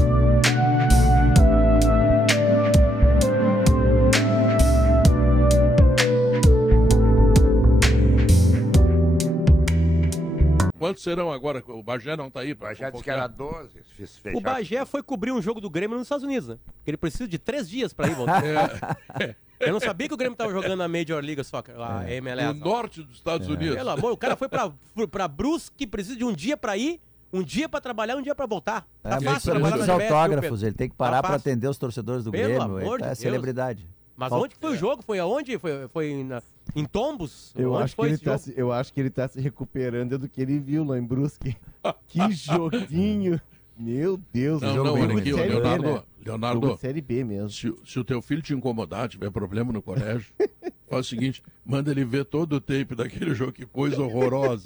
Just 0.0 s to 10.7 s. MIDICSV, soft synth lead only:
0, 0, Header, 1, 2, 480
1, 0, Start_track
1, 0, Tempo, 923077
1, 707, Time_signature, 4, 2, 24, 8
1, 5566, End_track
2, 0, Start_track
2, 0, Title_t, "Soft synth lead"
2, 0, Program_c, 0, 80
2, 0, Note_on_c, 0, 74, 109
2, 238, Note_on_c, 0, 78, 114
2, 246, Note_off_c, 0, 74, 0
2, 718, Note_on_c, 0, 76, 119
2, 725, Note_off_c, 0, 78, 0
2, 1197, Note_on_c, 0, 74, 101
2, 1204, Note_off_c, 0, 76, 0
2, 1672, Note_off_c, 0, 74, 0
2, 1676, Note_on_c, 0, 72, 100
2, 2155, Note_on_c, 0, 76, 110
2, 2163, Note_off_c, 0, 72, 0
2, 2634, Note_on_c, 0, 74, 111
2, 2642, Note_off_c, 0, 76, 0
2, 3015, Note_on_c, 0, 72, 92
2, 3023, Note_off_c, 0, 74, 0
2, 3116, Note_on_c, 0, 71, 87
2, 3124, Note_off_c, 0, 72, 0
2, 3356, Note_on_c, 0, 69, 90
2, 3364, Note_off_c, 0, 71, 0
2, 4312, Note_off_c, 0, 69, 0
2, 5566, End_track
0, 0, End_of_file